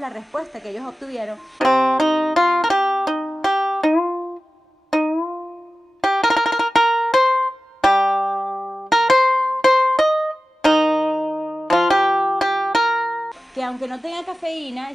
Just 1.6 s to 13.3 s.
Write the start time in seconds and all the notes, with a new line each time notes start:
1.61 C3 C4
2.00 D#4
2.36 F4
2.64 A#4
2.70 G4
3.07 D#4
3.44 G4
3.83 F4
4.93 D#4
5.13 E4
5.25 F4
6.04 G4
6.23 A#4
6.30 A#4
6.36 A#4
6.46 A#4
6.52 A#4
6.59 A#4
6.76 A#4
7.14 C5
7.84 G3 G4
8.92 A#4
9.10 C5
9.64 C5
9.99 D#5
10.64 D#3 D#4
11.70 F3 F4
11.90 G4
12.41 G4
12.75 A#4